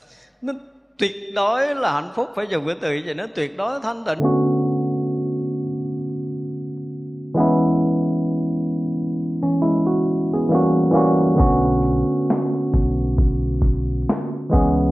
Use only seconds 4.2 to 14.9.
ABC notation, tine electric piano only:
X:1
M:4/4
L:1/16
Q:"Swing 16ths" 1/4=67
K:Bdor
V:1 name="Tine electric piano"
z16 | z6 z [E,C] [G,E] F2 [B,G]2 z3 | z16 |]
V:2 name="Tine electric piano"
[D,A,B,CF]6 z8 [E,G,B,CE]2- | [E,G,B,CE]4 z8 [E,=G,^A,CF]2 [E,G,A,CF]2 | [D,A,B,CF]6 z8 [E,G,B,CG]2 |]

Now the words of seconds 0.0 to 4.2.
nó tuyệt đối là hạnh phúc, phải dùng cái từ gì nó tuyệt đối thanh tịnh